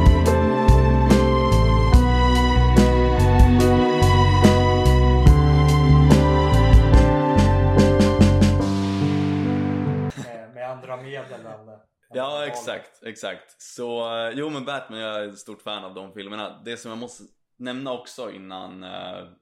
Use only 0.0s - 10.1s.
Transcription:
Already playing: fingered electric bass E2, string section C3 A3 D4, grand piano A3 G4 A4 C5, violin section B5, downlifter
0.06 kick, closed hi-hat
0.26 grand piano G4 A4 C5, violin section A5, closed hi-hat
0.68 fingered electric bass C2, kick, closed hi-hat
1.09 grand piano G4 A4 C5, violin section C6, snare, closed hi-hat
1.52 fingered electric bass A1, closed hi-hat
1.92 fingered electric bass B1, string section D#3 B3 F#4, grand piano B3, violin section B5, kick, closed hi-hat
2.35 closed hi-hat
2.56 fingered electric bass B1
2.75 grand piano F#4 B4 D#5, violin section B5, snare, closed hi-hat
3.17 fingered electric bass F#1, violin section A5, closed hi-hat
3.39 kick, closed hi-hat
3.59 grand piano F#4 B4 D#5, violin section B5, closed hi-hat
4.01 fingered electric bass F#1, closed hi-hat
4.42 grand piano F#4 B4 D#5, snare, closed hi-hat
4.85 fingered electric bass C2, closed hi-hat
5.25 fingered electric bass D2, string section D3 C4 G4, grand piano D3, violin section C6, kick, closed hi-hat
5.68 closed hi-hat
5.89 fingered electric bass D2
6.08 grand piano D4 G4 C5, violin section B5, snare, closed hi-hat
6.52 fingered electric bass A1, closed hi-hat
6.73 kick, closed hi-hat
6.92 grand piano D4 G4 C5, violin section A5, kick, snare
7.36 fingered electric bass F#1, snare
7.76 grand piano D4 G4 C5, violin section C6, snare
8.00 snare
8.19 fingered electric bass F#1, snare
8.41 snare
8.60 grand piano G2, downlifter
9.01 grand piano D3
9.43 grand piano B3
9.85 grand piano D3

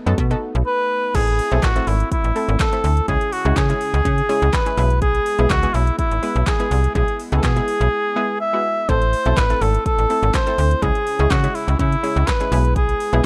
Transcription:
Already playing: supersaw synth A3 B3 D#4
0.06 fm bass F#2, synth pluck B3 D#4 F#4 A4, closed hi-hat
0.18 fm bass B2, kick, closed hi-hat
0.30 synth pluck B3 D#4 F#4 A4, closed hi-hat
0.55 fm bass B1, closed hi-hat
0.66 cor anglais B4
1.14 fm bass A1, synth pluck A3 C4 E4 A4, supersaw synth A3 C4 E4, cor anglais G#4, kick, closed hi-hat, crash
1.28 closed hi-hat
1.39 open hi-hat
1.51 fm bass B1, synth pluck A3 C4 E4 A4, closed hi-hat
1.62 fm bass A1, cor anglais F#4, kick, snare, clap, closed hi-hat
1.76 synth pluck A3 C4 E4 A4, closed hi-hat
1.87 fm bass G#1, cor anglais E4, open hi-hat
2.00 closed hi-hat
2.12 cor anglais E4, kick, closed hi-hat
2.24 fm bass A1, closed hi-hat
2.35 synth pluck A3 C4 E4 A4, open hi-hat
2.49 fm bass G#1, closed hi-hat
2.59 cor anglais A4, kick, snare, clap, closed hi-hat
2.73 synth pluck A3 C4 E4 A4, closed hi-hat
2.84 fm bass D2, open hi-hat
2.97 closed hi-hat
3.08 fm bass C#2, supersaw synth C#3 C#4 G#4, synth pluck G#3 C#4 E4 G#4, cor anglais G#4, kick, closed hi-hat
3.21 closed hi-hat
3.33 cor anglais F#4, open hi-hat
3.45 fm bass C#2, synth pluck G#3 C#4 E4 G#4, closed hi-hat
3.56 fm bass C#3, cor anglais G#4, kick, snare, clap, closed hi-hat
3.69 synth pluck G#3 C#4 E4 G#4, closed hi-hat
3.81 open hi-hat
3.94 fm bass C#2, closed hi-hat
4.05 fm bass C#3, kick, closed hi-hat
4.18 closed hi-hat
4.29 synth pluck G#3 C#4 E4 G#4, open hi-hat
4.42 fm bass C#2, closed hi-hat
4.53 cor anglais B4, kick, snare, clap, closed hi-hat
4.66 synth pluck G#3 C#4 E4 G#4, closed hi-hat
4.77 fm bass B1, synth pluck G#3 B3 E4 G#4, supersaw synth G#3 B3, open hi-hat
4.90 closed hi-hat
5.02 cor anglais G#4, kick, closed hi-hat
5.15 closed hi-hat
5.26 open hi-hat
5.38 fm bass B1, synth pluck G#3 B3 E4 G#4, closed hi-hat
5.50 fm bass C#2, cor anglais F#4, kick, snare, clap, closed hi-hat
5.63 synth pluck G#3 B3 E4 G#4, closed hi-hat
5.74 fm bass B1, cor anglais E4, open hi-hat
5.87 closed hi-hat
5.98 cor anglais E4, kick, closed hi-hat
6.11 fm bass G#1, closed hi-hat
6.22 synth pluck G#3 B3 E4 B4, open hi-hat
6.36 fm bass B1, closed hi-hat
6.46 cor anglais G#4, kick, snare, clap, closed hi-hat
6.60 synth pluck G#3 B3 E4 G#4, closed hi-hat
6.71 fm bass C2, supersaw synth E4, open hi-hat
6.84 closed hi-hat
6.95 fm bass B1, synth pluck G#3 B3 E4 G#4, cor anglais G#4, kick, closed hi-hat
7.08 closed hi-hat
7.20 open hi-hat
7.32 fm bass C#2, synth pluck G#3 B3 E4 G#4, closed hi-hat
7.37 cor anglais A4
7.43 fm bass B2, cor anglais G#4, kick, snare, clap, closed hi-hat
7.56 synth pluck G#3 B3 E4 G#4, closed hi-hat
7.68 open hi-hat
7.81 fm bass B1, closed hi-hat
8.16 synth pluck G#3 B3 E4 G#4
8.40 cor anglais E5
8.53 synth pluck G#3 B3 E4 F#4
8.89 fm bass A1, synth pluck A3 C4 E4 A4, supersaw synth A3 C4 E4, cor anglais C5, kick, closed hi-hat
9.02 closed hi-hat
9.13 open hi-hat
9.26 fm bass B1, synth pluck A3 C4 E4 A4, closed hi-hat
9.37 cor anglais B4, kick, snare, clap, closed hi-hat
9.50 synth pluck A3 C4 E4 A4, closed hi-hat
9.61 fm bass G#1, cor anglais A4, open hi-hat
9.75 closed hi-hat
9.86 cor anglais A4, kick, closed hi-hat
9.98 fm bass A1, closed hi-hat
10.10 synth pluck A3 C4 E4 A4, open hi-hat
10.23 fm bass G#1, closed hi-hat
10.34 cor anglais C5, kick, snare, clap, closed hi-hat
10.47 synth pluck A3 C4 E4 A4, closed hi-hat
10.58 fm bass D2, open hi-hat
10.71 closed hi-hat
10.82 fm bass C#2, supersaw synth C#3 C#4 G#4, synth pluck G#3 C#4 E4 G#4, cor anglais G#4, kick, closed hi-hat
10.95 closed hi-hat
11.07 open hi-hat
11.19 fm bass C#2, synth pluck G#3 C#4 E4 G#4, closed hi-hat
11.30 fm bass C#3, cor anglais F#4, kick, snare, clap, closed hi-hat
11.43 synth pluck G#3 C#4 E4 G#4, closed hi-hat
11.55 cor anglais E4, open hi-hat
11.68 fm bass C#2, closed hi-hat
11.79 fm bass C#3, cor anglais E4, kick, closed hi-hat
11.92 closed hi-hat
12.03 synth pluck G#3 C#4 E4 G#4, open hi-hat
12.16 fm bass C#2, closed hi-hat
12.27 cor anglais B4, kick, snare, clap, closed hi-hat
12.40 synth pluck G#3 C#4 E4 G#4, closed hi-hat
12.52 fm bass B1, synth pluck G#3 B3 E4 G#4, supersaw synth G#3 B3 E4, open hi-hat
12.65 closed hi-hat
12.76 cor anglais G#4, kick, closed hi-hat
12.89 closed hi-hat
13.00 open hi-hat
13.13 fm bass B1, synth pluck G#3 B3 E4 G#4, closed hi-hat

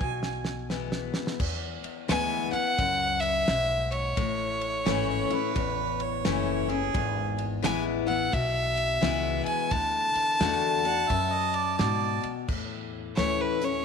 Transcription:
Already playing: harmonica G#5
0.01 upright bass B1, steel-string acoustic guitar B2, kick
0.23 snare
0.45 snare
0.70 steel-string acoustic guitar E3 G#3 B3 E4, snare
0.92 snare
1.14 snare
1.27 snare
1.40 upright bass E2, steel-string acoustic guitar E2, kick, crash
1.84 muted upright bass stroke, ride
2.08 upright bass D2, steel-string acoustic guitar E3 G#3 B3 E4, fiddle G#5, snare, ride
2.52 steel-string acoustic guitar B3 E4, fiddle F#5, muted upright bass stroke, ride
2.78 upright bass C#2, steel-string acoustic guitar F#2, kick, ride
3.21 fiddle E5, ride
3.48 upright bass B1, steel-string acoustic guitar G#2, snare, ride
3.91 fiddle C#5, ride
4.17 upright bass A1, steel-string acoustic guitar A2, kick, ride
4.61 ride
4.86 upright bass G#1, steel-string acoustic guitar E3 A3 C#4 E4, harmonica C#5, snare, ride
5.09 harmonica C#5
5.30 steel-string acoustic guitar C#4 E4, muted upright bass stroke, ride
5.35 harmonica B4
5.56 upright bass A1, steel-string acoustic guitar E2, kick, ride
6.00 harmonica C#5, ride
6.25 upright bass F#1, steel-string acoustic guitar E3 A3 C#4 E4, snare, ride
6.68 steel-string acoustic guitar C#4 E4, harmonica G#4, ride
6.94 upright bass G#1, steel-string acoustic guitar E2, kick, ride
7.38 ride
7.62 upright bass A1, steel-string acoustic guitar E3 G#3 B3 E4, fiddle G#5, snare, ride
8.07 steel-string acoustic guitar B3 E4, fiddle F#5, ride
8.32 upright bass B1, steel-string acoustic guitar B2, fiddle E5, kick, ride
8.77 ride
9.01 upright bass C#2, steel-string acoustic guitar E3 G#3 B3 E4, snare, ride
9.46 fiddle G#5, muted upright bass stroke, ride
9.71 upright bass D2, steel-string acoustic guitar D3, fiddle A5, kick, ride
10.15 muted upright bass stroke, ride
10.40 upright bass E2, steel-string acoustic guitar D3 A3 D4 F#4, snare, ride
10.83 steel-string acoustic guitar D4 F#4, harmonica F#5, ride
11.09 steel-string acoustic guitar F#2, upright bass F#2, harmonica E5, kick, ride
11.32 harmonica D#5
11.54 harmonica D5, ride
11.78 upright bass G#2, steel-string acoustic guitar B2, harmonica D5, snare, ride
12.24 muted upright bass stroke, ride
12.48 upright bass E2, steel-string acoustic guitar A2, kick, crash
13.17 upright bass D2, steel-string acoustic guitar E3 A3 C#4 E4, fiddle C#5, snare, closed hi-hat
13.41 fiddle B4
13.61 steel-string acoustic guitar C#4 E4, fiddle C#5, closed hi-hat

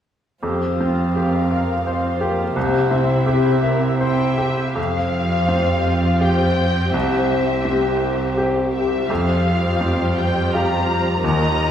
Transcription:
0.42 grand piano F2, cello section F2, harp F3, viola section C4 G4, violin section C5 F5
0.78 grand piano C4, harp F4, viola section F4
1.14 viola section F4, grand piano G4, violin section A#4, harp C5
1.51 grand piano F5, harp F5
1.86 viola section C4, violin section C5, grand piano C5, harp G5
2.21 viola section A#3, grand piano G4, harp F5
2.56 grand piano C2, cello section C3, harp C3, viola section C4 G4, violin section C5 E5
2.91 grand piano C4, harp C4, viola section E4
3.26 viola section C4, grand piano G4, harp G4, violin section C5
3.63 violin section A#4, harp C5, grand piano E5
3.99 viola section C4 E4, grand piano C5, violin section C5 E5 G5, harp E5
4.38 grand piano G4, harp C5
4.75 grand piano F2, cello section F2, harp F3, viola section C4 F4, violin section G4 C5 F5
5.14 harp F4
5.48 grand piano C4, harp C5
5.86 harp G5
6.20 grand piano F4 G4, harp F5, violin section G5
6.57 harp C5
6.92 cello section C2, grand piano C2, harp C3, viola section G4, violin section E5
7.31 harp C4
7.65 grand piano C4, harp G4
8.02 harp G5
8.38 grand piano G4, harp C5
8.73 harp G4, violin section E5
9.09 cello section F2, grand piano F2, harp F3, viola section G3 F4, violin section G4 C5 F5
9.45 harp F4
9.81 grand piano C4, harp C5
10.17 violin section G5, harp G5
10.53 grand piano F4 G4, harp F5, violin section A#5
10.89 harp C5
11.22 cello section D#2, grand piano D#2, harp D#3, violin section A#4 D#5 A#5
11.58 harp D#4

